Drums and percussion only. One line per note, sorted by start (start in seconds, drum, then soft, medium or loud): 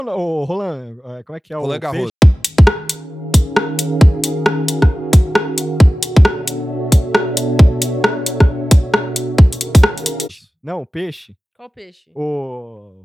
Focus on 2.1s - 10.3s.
2.22 kick loud
2.44 closed hi-hat loud
2.58 kick loud
2.67 cross-stick loud
2.89 closed hi-hat loud
3.34 kick medium
3.34 closed hi-hat loud
3.56 cross-stick loud
3.79 closed hi-hat loud
4.01 kick loud
4.24 closed hi-hat loud
4.46 cross-stick loud
4.68 closed hi-hat loud
4.82 kick medium
4.82 cross-stick medium
5.13 kick loud
5.13 closed hi-hat loud
5.35 cross-stick loud
5.58 closed hi-hat loud
5.80 kick loud
6.03 closed hi-hat loud
6.16 kick loud
6.25 cross-stick loud
6.47 closed hi-hat medium
6.92 kick medium
6.92 closed hi-hat medium
7.15 cross-stick loud
7.37 closed hi-hat loud
7.59 kick loud
7.82 closed hi-hat medium
8.04 cross-stick loud
8.26 closed hi-hat medium
8.40 kick medium
8.40 cross-stick medium
8.71 kick loud
8.71 closed hi-hat medium
8.94 cross-stick loud
9.16 closed hi-hat medium
9.38 kick loud
9.53 closed hi-hat soft
9.61 closed hi-hat medium
9.75 kick medium
9.75 closed hi-hat medium
9.83 cross-stick loud
9.98 closed hi-hat soft
10.06 closed hi-hat medium
10.20 closed hi-hat medium